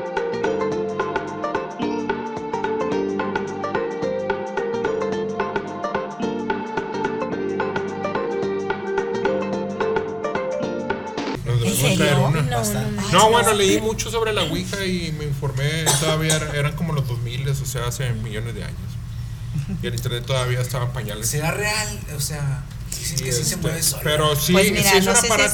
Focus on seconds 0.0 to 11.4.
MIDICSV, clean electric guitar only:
0, 0, Header, 1, 2, 480
1, 0, Start_track
1, 0, Key_signature, -2, "minor"
1, 0, Tempo, 550459
1, 627, Time_signature, 4, 2, 24, 8
1, 9902, End_track
2, 0, Start_track
2, 0, Title_t, "Clean electric guitar"
2, 0, Program_c, 0, 27
2, 293, Note_on_c, 0, 70, 74
2, 300, Note_on_c, 0, 67, 58
2, 349, Note_off_c, 0, 70, 0
2, 353, Note_off_c, 0, 67, 0
2, 533, Note_on_c, 0, 72, 81
2, 541, Note_on_c, 0, 69, 65
2, 589, Note_off_c, 0, 72, 0
2, 594, Note_off_c, 0, 69, 0
2, 633, Note_on_c, 0, 69, 99
2, 640, Note_on_c, 0, 65, 75
2, 710, Note_off_c, 0, 69, 0
2, 715, Note_off_c, 0, 65, 0
2, 873, Note_on_c, 0, 72, 80
2, 879, Note_on_c, 0, 69, 63
2, 950, Note_off_c, 0, 72, 0
2, 955, Note_off_c, 0, 69, 0
2, 1253, Note_on_c, 0, 74, 75
2, 1259, Note_on_c, 0, 70, 58
2, 1308, Note_off_c, 0, 74, 0
2, 1313, Note_off_c, 0, 70, 0
2, 1353, Note_on_c, 0, 72, 82
2, 1360, Note_on_c, 0, 69, 63
2, 1431, Note_off_c, 0, 72, 0
2, 1436, Note_off_c, 0, 69, 0
2, 1593, Note_on_c, 0, 70, 73
2, 1601, Note_on_c, 0, 65, 58
2, 1728, Note_off_c, 0, 70, 0
2, 1733, Note_off_c, 0, 65, 0
2, 2212, Note_on_c, 0, 70, 76
2, 2219, Note_on_c, 0, 67, 58
2, 2268, Note_off_c, 0, 70, 0
2, 2273, Note_off_c, 0, 67, 0
2, 2451, Note_on_c, 0, 72, 82
2, 2459, Note_on_c, 0, 69, 64
2, 2507, Note_off_c, 0, 72, 0
2, 2512, Note_off_c, 0, 69, 0
2, 2551, Note_on_c, 0, 70, 100
2, 2559, Note_on_c, 0, 67, 77
2, 2629, Note_off_c, 0, 70, 0
2, 2635, Note_off_c, 0, 67, 0
2, 2792, Note_on_c, 0, 72, 79
2, 2799, Note_on_c, 0, 69, 64
2, 2870, Note_off_c, 0, 72, 0
2, 2875, Note_off_c, 0, 69, 0
2, 3171, Note_on_c, 0, 74, 74
2, 3179, Note_on_c, 0, 70, 60
2, 3227, Note_off_c, 0, 74, 0
2, 3233, Note_off_c, 0, 70, 0
2, 3271, Note_on_c, 0, 72, 83
2, 3279, Note_on_c, 0, 69, 64
2, 3349, Note_off_c, 0, 72, 0
2, 3354, Note_off_c, 0, 69, 0
2, 3512, Note_on_c, 0, 70, 78
2, 3518, Note_on_c, 0, 67, 58
2, 3647, Note_off_c, 0, 70, 0
2, 3652, Note_off_c, 0, 67, 0
2, 4132, Note_on_c, 0, 70, 73
2, 4139, Note_on_c, 0, 67, 55
2, 4188, Note_off_c, 0, 70, 0
2, 4193, Note_off_c, 0, 67, 0
2, 4373, Note_on_c, 0, 72, 82
2, 4379, Note_on_c, 0, 69, 61
2, 4428, Note_off_c, 0, 72, 0
2, 4433, Note_off_c, 0, 69, 0
2, 4474, Note_on_c, 0, 69, 100
2, 4481, Note_on_c, 0, 65, 75
2, 4551, Note_off_c, 0, 69, 0
2, 4556, Note_off_c, 0, 65, 0
2, 4713, Note_on_c, 0, 72, 81
2, 4721, Note_on_c, 0, 69, 63
2, 4791, Note_off_c, 0, 72, 0
2, 4796, Note_off_c, 0, 69, 0
2, 5093, Note_on_c, 0, 74, 73
2, 5100, Note_on_c, 0, 70, 59
2, 5148, Note_off_c, 0, 74, 0
2, 5153, Note_off_c, 0, 70, 0
2, 5193, Note_on_c, 0, 72, 83
2, 5199, Note_on_c, 0, 69, 64
2, 5270, Note_off_c, 0, 72, 0
2, 5275, Note_off_c, 0, 69, 0
2, 5434, Note_on_c, 0, 70, 73
2, 5441, Note_on_c, 0, 65, 60
2, 5569, Note_off_c, 0, 70, 0
2, 5573, Note_off_c, 0, 65, 0
2, 6053, Note_on_c, 0, 70, 74
2, 6060, Note_on_c, 0, 67, 58
2, 6109, Note_off_c, 0, 70, 0
2, 6114, Note_off_c, 0, 67, 0
2, 6294, Note_on_c, 0, 72, 82
2, 6301, Note_on_c, 0, 69, 63
2, 6349, Note_off_c, 0, 72, 0
2, 6354, Note_off_c, 0, 69, 0
2, 6393, Note_on_c, 0, 70, 99
2, 6400, Note_on_c, 0, 67, 81
2, 6471, Note_off_c, 0, 70, 0
2, 6476, Note_off_c, 0, 67, 0
2, 6634, Note_on_c, 0, 72, 77
2, 6641, Note_on_c, 0, 69, 63
2, 6711, Note_off_c, 0, 72, 0
2, 6716, Note_off_c, 0, 69, 0
2, 7013, Note_on_c, 0, 74, 79
2, 7021, Note_on_c, 0, 70, 63
2, 7069, Note_off_c, 0, 74, 0
2, 7074, Note_off_c, 0, 70, 0
2, 7114, Note_on_c, 0, 72, 80
2, 7122, Note_on_c, 0, 69, 64
2, 7192, Note_off_c, 0, 72, 0
2, 7197, Note_off_c, 0, 69, 0
2, 7354, Note_on_c, 0, 70, 76
2, 7362, Note_on_c, 0, 67, 58
2, 7489, Note_off_c, 0, 70, 0
2, 7494, Note_off_c, 0, 67, 0
2, 7974, Note_on_c, 0, 70, 72
2, 7981, Note_on_c, 0, 67, 60
2, 8029, Note_off_c, 0, 70, 0
2, 8034, Note_off_c, 0, 67, 0
2, 8212, Note_on_c, 0, 72, 78
2, 8220, Note_on_c, 0, 69, 65
2, 8268, Note_off_c, 0, 72, 0
2, 8274, Note_off_c, 0, 69, 0
2, 8313, Note_on_c, 0, 69, 97
2, 8320, Note_on_c, 0, 65, 77
2, 8391, Note_off_c, 0, 69, 0
2, 8396, Note_off_c, 0, 65, 0
2, 8554, Note_on_c, 0, 72, 78
2, 8561, Note_on_c, 0, 69, 62
2, 8631, Note_off_c, 0, 72, 0
2, 8636, Note_off_c, 0, 69, 0
2, 8933, Note_on_c, 0, 74, 79
2, 8940, Note_on_c, 0, 70, 60
2, 8988, Note_off_c, 0, 74, 0
2, 8993, Note_off_c, 0, 70, 0
2, 9033, Note_on_c, 0, 72, 81
2, 9040, Note_on_c, 0, 69, 63
2, 9110, Note_off_c, 0, 72, 0
2, 9115, Note_off_c, 0, 69, 0
2, 9273, Note_on_c, 0, 70, 73
2, 9280, Note_on_c, 0, 65, 58
2, 9408, Note_off_c, 0, 70, 0
2, 9413, Note_off_c, 0, 65, 0
2, 9902, End_track
0, 0, End_of_file